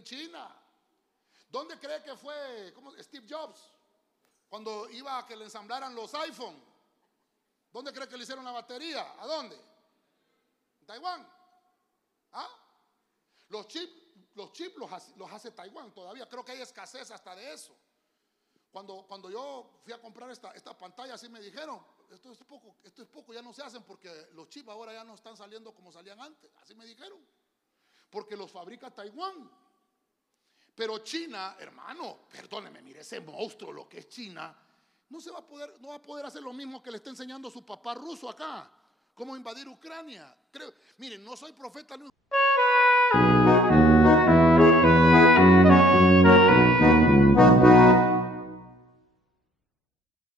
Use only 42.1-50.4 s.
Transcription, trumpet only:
42.33 C#5
42.58 B4
43.12 G#4
43.63 G#4
43.70 F#4
44.27 E4
44.58 C#5
44.84 B4
45.37 F#4
45.64 D#5
45.70 C#5
46.24 A#4
46.48 B4
47.61 B4

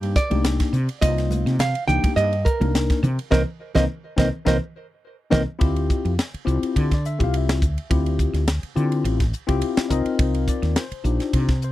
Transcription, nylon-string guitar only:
Already playing: G4
0.16 D5
1.01 D#5
1.60 F5
1.88 G5
2.16 D#5
2.45 A#4
3.31 A#4 C5 D#5
3.75 A#4 C5 D#5
4.18 A#4 C5 D#5
4.47 A#4 C5 D#5
5.31 A#4 C5 D#5

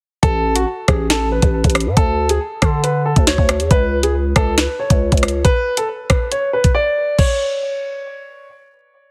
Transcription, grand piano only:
0.23 A4
0.55 F#4
0.88 G#4
1.10 A4
1.32 B4
1.97 A4
2.30 G#4
2.62 A4
2.83 B4
3.06 A4
3.27 C#5
3.71 B4
4.03 G#4
4.36 A4
4.58 B4
4.79 C#5
5.45 B4
5.77 A4
6.10 B4
6.31 C#5
6.53 B4
6.75 D5
7.18 C#5

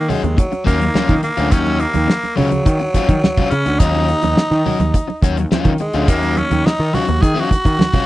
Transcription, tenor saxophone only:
Already playing: A#3
0.10 G#3
0.38 F#3
0.66 A#3
1.23 A#3
1.51 C#4
1.80 A#3
2.36 F#3
3.50 C#4
3.79 D#4
5.81 G#3
6.10 A#3
6.38 C#4
6.66 D#4
6.94 F#4
7.22 G#4
7.40 F#4

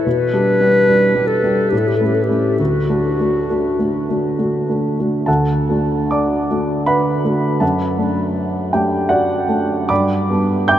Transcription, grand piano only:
0.06 B2
0.33 G3 D4 G4
0.60 G3 D4 G4
0.88 G3 D4 G4
1.14 G3 D4 G4
1.43 G3 D4 G4
1.72 A2
2.01 A3 C#4 E4
2.29 A3 C#4 E4
2.59 D2
2.89 A3 D4 F#4
3.20 A3 D4 F#4
3.50 A3 D4 F#4
3.79 A3 D4 F#4
4.09 A3 D4 F#4
4.39 A3 D4 F#4
4.69 A3 D4 F#4
5.00 A3 D4 F#4
5.26 D2 A4 F#5 A5
5.69 A3 D4 F#4
6.11 D5 A5 D6
6.50 A3 D4 F#4
6.86 B4 F#5 B5
7.24 A3 D4 F#4
7.60 F#2 A4 F#5 A5
7.98 A3 D4
8.73 A3 D4 G4 G5
9.09 F#4 D5 F#5
9.48 A3 D4
9.89 G2 D5 B5 D6
10.30 G3 B3 D4
10.68 G5 D6 G6

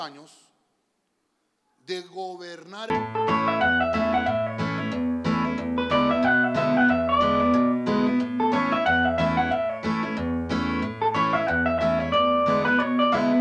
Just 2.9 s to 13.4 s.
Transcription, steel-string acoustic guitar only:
2.95 A2
3.27 E3 A3 C#4 E4
3.61 E2
3.93 E3 A3 C#4 E4
4.13 C#4 E4
4.26 A2
4.58 E3 A3 C#4 E4
4.78 C#4 E4
4.92 E2
5.24 E3 A3 C#4 E4
5.45 C#4 E4
5.58 E2
5.90 D3 G#3 B3 E4
6.09 B3 E4
6.23 B2
6.54 D3 G#3 B3 E4
6.74 B3 E4
6.88 E2
7.20 D3 G#3 B3 E4
7.40 B3 E4
7.54 B2
7.86 D3 G#3 B3 E4
8.06 B3 E4
8.20 A2
8.52 E3 A3 C#4 E4
8.71 C#4 E4
8.86 E2
9.18 E3 A3 C#4 E4
9.38 C#4 E4
9.51 A2
9.83 E3 A3 C#4 E4
10.03 C#4 E4
10.17 E2
10.49 E3 A3 C#4 E4
10.82 A2
11.14 E3 A3 C#4 E4
11.34 C#4 E4
11.48 E2
11.81 E3 A3 C#4 E4
12.00 C#4 E4
12.14 E2
12.46 D3 G#3 B3 E4
12.65 B3 E4
12.80 B2
13.12 D3 G#3 B3 E4
13.32 B3 E4

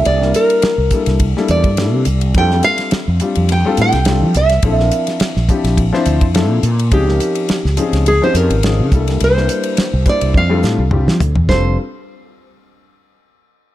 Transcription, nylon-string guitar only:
0.06 D5
0.36 A#4
1.51 D5
2.38 G5
2.64 F5
3.52 G5
3.81 G5
4.37 E5
4.78 D5
6.93 G4
8.08 G#4
8.24 C5
8.36 A#4
9.24 C5
10.09 D5
10.37 F5
11.49 C5

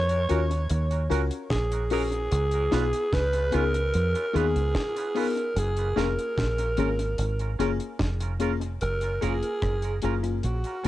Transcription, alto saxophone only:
Already playing: C#5
1.51 G#4
1.93 G#4
3.14 B4
3.56 A#4
4.37 G#4
5.18 A#4
5.58 G#4
5.99 A#4
8.82 A#4
9.23 G#4
10.45 F#4

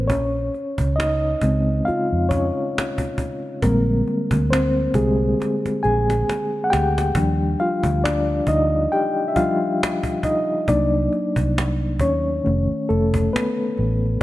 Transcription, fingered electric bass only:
Already playing: A1
0.11 A#1
0.79 C#2
1.43 C#2
1.89 muted fingered electric bass stroke
2.13 F2
3.64 A#1
4.32 D2
4.95 C2
5.65 muted fingered electric bass stroke
5.85 A#1
6.73 D2
7.16 D#2
7.85 D2
8.48 D2
10.69 C2
11.37 C2
12.01 D#2
12.47 F1
12.71 muted fingered electric bass stroke
12.90 F1
13.79 A1

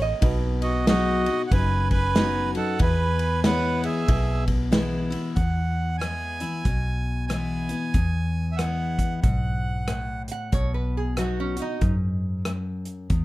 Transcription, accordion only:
0.62 F#4 D#5
0.88 F#4 D#5
1.47 F#5
1.52 B4 G#5
1.91 B4 G#5
2.57 A4 F#5
2.81 B4 G#5
3.45 B4 F#5
3.85 G#4 E5
5.36 F#5
5.98 G#5
7.27 G#5
8.52 E5
8.57 F#5
9.21 F#5

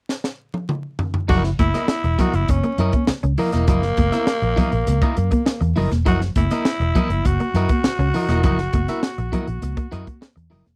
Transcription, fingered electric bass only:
1.29 F#1
1.59 F#1
2.04 E1
2.33 F#1
2.49 F#1
2.78 F#2
3.08 muted fingered electric bass stroke
3.23 C#2
3.53 E1
3.68 F#1
3.97 F#1
4.42 A#1
4.73 A#1
4.88 C#2
5.17 F#2
5.61 E2
5.76 F#1
5.92 E1
6.06 F#1
6.36 F#1
6.80 E1
7.10 F#1
7.25 F#1
7.54 F#2
7.85 muted fingered electric bass stroke
7.99 C#2
8.28 E1
8.44 F#1
8.73 F#1
9.18 A#1
9.48 A#1
9.62 C#2
9.93 F#2
10.36 E2
10.51 F#1
10.67 E1

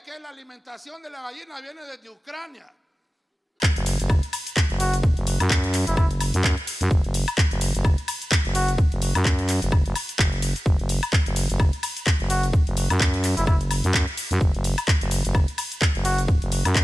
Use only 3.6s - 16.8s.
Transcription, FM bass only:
3.76 F#1
4.00 F#1
4.70 F#1
5.17 F#1
5.40 F#2
5.87 F#1
6.34 F#2
6.81 F#2
6.91 F#1
7.04 F#1
7.51 F#1
7.75 F#1
8.45 F#1
8.92 F#1
9.15 F#2
9.62 F#1
9.86 F#1
10.19 F#1
10.66 F#1
10.79 F#1
11.26 F#1
11.50 F#1
12.20 F#1
12.67 F#1
12.90 F#2
13.37 F#1
13.84 F#2
14.31 F#2
14.41 F#1
14.54 F#1
15.01 F#1
15.25 F#1
15.95 F#1
16.42 F#1
16.65 F#2

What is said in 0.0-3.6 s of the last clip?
que la alimentación de la gallina viene desde Ucrania.